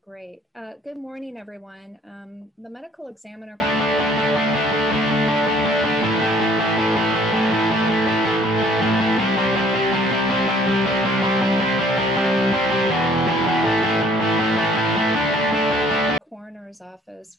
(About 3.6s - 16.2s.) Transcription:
3.62 D3 A3 D4
3.80 D3 A3 D4
3.99 D3 A3 D4
4.17 D3 A3 D4
4.35 D3 A3 D4
4.54 D3 A3 D4
4.72 D3 A3 D4
4.91 D3 A3 D4
5.10 D3 A3 D4
5.28 D3 A3 D4
5.47 D3 A3 D4
5.65 D3 A3 D4
5.84 D3 A3 D4
6.03 A2 E3 A3
6.21 A2 E3 A3
6.41 A2 E3 A3
6.59 A2 E3 A3
6.77 A2 E3 A3
6.97 A2 E3 A3
7.15 A2 E3 A3
7.33 A2 E3 A3
7.52 A2 E3 A3
7.70 A2 E3 A3
7.89 A2 E3 A3
8.06 A2 E3 A3
8.25 A2 E3 A3
8.43 A2 E3 A3
8.62 A2 E3 A3
8.80 A2 E3 A3
9.00 A2 E3 A3
9.18 C3 G3 C4
9.37 C3 G3 C4
9.55 C3 G3 C4
9.73 C3 G3 C4
9.92 C3 G3 C4
10.11 C3 G3 C4
10.30 C3 G3 C4
10.48 C3 G3 C4
10.67 C3 G3 C4
10.86 C3 G3 C4
11.04 C3 G3 C4
11.22 C3 G3 C4
11.41 C3 G3 C4
11.60 C3 G3 C4
11.78 C3 G3 C4
11.97 C3 G3 C4
12.16 C3 G3 C4
12.53 C3 G3 C4
12.72 C3 G3 C4
12.90 E2 B2 E3
13.27 E2 B2 E3
13.47 E2 B2 E3
13.64 A2 E3 A3
13.83 A2 E3 A3
14.02 A2 E3 A3
14.20 A2 E3 A3
14.39 A2 E3 A3
14.57 A2 E3 A3
14.76 A2 E3 A3
14.96 A2 E3 A3
15.15 D3 A3 D4
15.34 D3 A3 D4
15.52 D3 A3 D4
15.71 D3 A3 D4
15.90 D3 A3 D4
16.09 D3 A3 D4

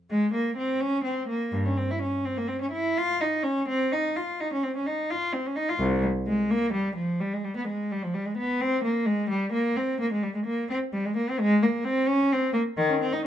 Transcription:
0.10 G#3
0.33 A#3
0.56 C4
0.80 C#4
1.04 C4
1.28 A#3
1.52 G2
1.65 C#4
1.77 C4
1.90 E4
2.02 C#4
2.25 C4
2.37 A#3
2.48 C4
2.61 C#4
2.72 E4
2.98 F4
3.21 D#4
3.43 C#4
3.68 C4
3.92 D#4
4.16 F4
4.40 D#4
4.53 C#4
4.63 C4
4.76 C#4
4.86 D#4
5.10 F4
5.33 C4
5.46 C#4
5.56 D#4
5.69 F4
5.79 C2
6.03 G3
6.27 G#3
6.50 A#3
6.73 G3
6.96 F3
7.20 G3
7.33 G#3
7.44 G3
7.57 B3
7.68 G#3
7.91 G3
8.03 F3
8.14 G3
8.26 G#3
8.37 B3
8.61 C4
8.84 A#3
9.06 G#3
9.30 G3
9.53 A#3
9.76 C4
10.00 A#3
10.12 G#3
10.23 G3
10.34 G#3
10.46 A#3
10.69 C4
10.93 G3
11.05 G#3
11.16 A#3
11.29 C4
11.39 G#3
11.62 A#3
11.85 C4
12.08 C#4
12.32 C4
12.53 A#3
12.77 D#3
12.89 C#4
13.00 C4
13.13 D#4

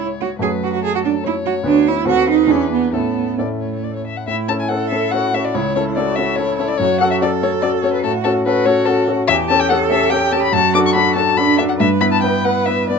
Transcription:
Already playing: C#2 G#3 E4 C#5
0.21 F#4
0.39 F#2 A3 F#4 G#4 B4 C#5
0.63 F#4
0.73 F#4
0.82 G#4 A4
0.95 F#4
1.05 D4
1.24 E4 C#5
1.45 F#4
1.63 D2 B3 D4 F#4 B4
1.87 E4
2.05 D#2 C4 F#4 A4 B4
2.30 D#4
2.47 E2 C#4 D4 E4 G#4
2.72 B3
2.92 A2 B3 C#4 E4 A4
3.38 A2 A3 C#4 E4 A4 D5
3.61 C#5
3.74 C#5
3.84 D5
3.96 C#5
4.07 E5
4.17 F#5
4.27 A2 E4 E5
4.48 C#4 E4 A4 A5
4.60 G#5
4.69 C#4 E4 A4 F#5
4.89 C#4 E4 A4 E5
5.11 C#4 E4 F#4 A4 F#5
5.34 C#4 E4 A4 E5
5.45 D5
5.55 C#2 E4 C#5
5.76 C#4 E4 A4 C#5
5.96 C#4 E4 F#4 A4 D5
6.16 C#4 E4 A4 E5
6.36 C#4 E4 A4 C#5
6.58 C#4 E4 A4 C#5
6.68 D5
6.78 F#2 F#4 C#5
7.00 C#4 F#4 A4 F#5
7.11 E5
7.22 C#4 F#4 A4 D5
7.43 C#4 F#4 A4 C#5
7.62 C#4 F#4 A4 D5
7.82 C#4 F#4 A4 C#5
7.93 B4
8.03 A2 F#4 A4
8.24 C#4 F#4 A4
8.46 C#4 F#4 A4 B4
8.65 C#4 F#4 A4 C#5
8.86 C#4 F#4 A4
9.08 C#4 F#4 A4
9.27 E2 G4 E5
9.49 C#4 G4 A4 A5
9.60 G5
9.70 C#4 G4 A4 F#5
9.90 C#4 G4 A4 E5
10.10 C#4 G4 A4 G5
10.32 C#4 G4 A4 A5
10.43 B5
10.52 F#2 F#4 A5
10.74 D4 F#4 A4 D6
10.86 C#6
10.94 D4 F#4 A4 B5
11.16 D4 F#4 A4 A5
11.37 D4 F#4 A4 B5
11.59 D4 F#4 A4 E5
11.69 F#5
11.79 G2 B4 E5
12.01 B3 E4 B4 B5
12.12 A5
12.22 B3 E4 B4 G5
12.44 B3 E4 B4 F#5
12.66 B3 E4 B4 E5
12.89 B3 E4 B4 D5

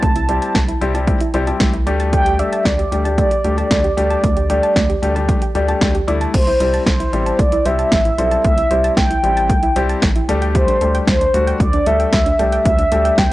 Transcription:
Already playing: A5
0.02 C2 A3, kick, closed hi-hat
0.16 E4, closed hi-hat
0.29 G3 C4 E4 G4 C5, closed hi-hat
0.42 A5, closed hi-hat
0.55 C2 A3, kick, snare, closed hi-hat
0.68 E4, closed hi-hat
0.81 C2 G3 C4 E4 G4, closed hi-hat
0.94 G3 C4 E4 G4 A5, closed hi-hat
1.07 A3, kick, closed hi-hat
1.21 E4, closed hi-hat
1.34 C2 G3 C4 E4 G4 C5, closed hi-hat
1.47 G3 C4 E4 G4 A5, closed hi-hat
1.60 C2 A3, kick, snare, closed hi-hat
1.74 E4, closed hi-hat
1.87 D2 G3 A3 D4 G4 D5, closed hi-hat
2.00 A5, closed hi-hat
2.13 A3 G5, kick, closed hi-hat
2.26 G4, closed hi-hat
2.39 G3 A3 D4 G4 D5 E5, closed hi-hat
2.52 A5, closed hi-hat
2.65 D2 A3 D5, kick, snare, closed hi-hat
2.79 G4, closed hi-hat
2.92 D2 G3 A3 D4 G4, closed hi-hat
3.05 G3 A3 D4 G4 A5, closed hi-hat
3.18 A3 D5, kick, closed hi-hat
3.31 G4, closed hi-hat
3.44 D2 G3 A3 D4 G4 D5, closed hi-hat
3.58 G3 A3 D4 G4 A5, closed hi-hat
3.71 D2 A3, kick, snare, closed hi-hat
3.84 G4, closed hi-hat
3.97 D2 G3 A3 D4 G4 D5, closed hi-hat
4.10 A5, closed hi-hat
4.23 D2 A3, kick, closed hi-hat
4.37 G4, closed hi-hat
4.50 G3 A3 D4 G4 D5, closed hi-hat
4.63 A5, closed hi-hat
4.76 D2 A3, kick, snare, closed hi-hat
4.89 G4, closed hi-hat
5.02 D2 G3 A3 D4 G4, closed hi-hat
5.16 G3 A3 D4 G4 A5, closed hi-hat
5.29 A3, kick, closed hi-hat
5.42 G4, closed hi-hat
5.55 D2 G3 A3 D4 G4 D5, closed hi-hat
5.68 G3 A3 D4 G4 A5, closed hi-hat
5.81 D2 A3, kick, snare, closed hi-hat
5.95 G4, closed hi-hat
6.08 D2 G3 A3 D4 E4 D5, closed hi-hat
6.21 A5, closed hi-hat
6.34 C2 A3 C5, kick, closed hi-hat, crash
6.47 E4, closed hi-hat
6.60 C2 G3 C4 E4 G4 C5, closed hi-hat
6.74 A5, closed hi-hat
6.86 C2 A3 C5, kick, snare, closed hi-hat
7.00 E4, closed hi-hat
7.13 A1 G3 C4 E4 G4, closed hi-hat
7.26 A5, closed hi-hat
7.39 C2 A3 D5, kick, closed hi-hat
7.52 E4, closed hi-hat
7.65 C2 G3 C4 E4 G4 C5 E5, closed hi-hat
7.79 A5, closed hi-hat
7.92 A1 A3, kick, snare, closed hi-hat
8.05 E4, closed hi-hat
8.18 B1 G3 C4 E4 A4 C5, closed hi-hat
8.31 A5, closed hi-hat
8.45 C2 A3 E5, kick, closed hi-hat
8.58 E4, closed hi-hat
8.71 C2 G3 C4 E4 G4 C5, closed hi-hat
8.84 A5, closed hi-hat
8.97 C2 A3 G5, kick, snare, closed hi-hat
9.10 E4, closed hi-hat
9.23 A1 G3 C4 E4 G4, closed hi-hat
9.37 A5, closed hi-hat
9.50 C2 A3, kick, closed hi-hat
9.63 E4, closed hi-hat
9.76 C2 G3 C4 E4 G4 C5, closed hi-hat
9.89 A5, closed hi-hat
10.02 A1 A3, kick, snare, closed hi-hat
10.16 E4, closed hi-hat
10.29 D2 G3 A3 D4 G4 A4, closed hi-hat
10.42 G5, closed hi-hat
10.55 G3 C5, kick, closed hi-hat
10.68 D4, closed hi-hat
10.81 D2 G3 A3 D4 G4 A4, closed hi-hat
10.95 G5, closed hi-hat
11.07 D2 G3 C5, kick, snare, closed hi-hat
11.21 D4, closed hi-hat
11.34 D2 G3 A3 D4 F#4, closed hi-hat
11.47 G5, closed hi-hat
11.60 D2 G3 D5, kick, closed hi-hat
11.73 D4, closed hi-hat
11.86 D2 G3 A3 D4 A4 E5, closed hi-hat
12.00 G5, closed hi-hat
12.13 D2 G3, kick, snare, closed hi-hat
12.26 D4, closed hi-hat
12.39 C2 G3 A3 D4 G4 A4, closed hi-hat
12.52 G5, closed hi-hat
12.66 D2 G3 E5, kick, closed hi-hat
12.79 D4, closed hi-hat
12.92 D2 G3 A3 D4 G4 A4, closed hi-hat
13.05 G5, closed hi-hat
13.18 D2 G3 G5, kick, snare, closed hi-hat

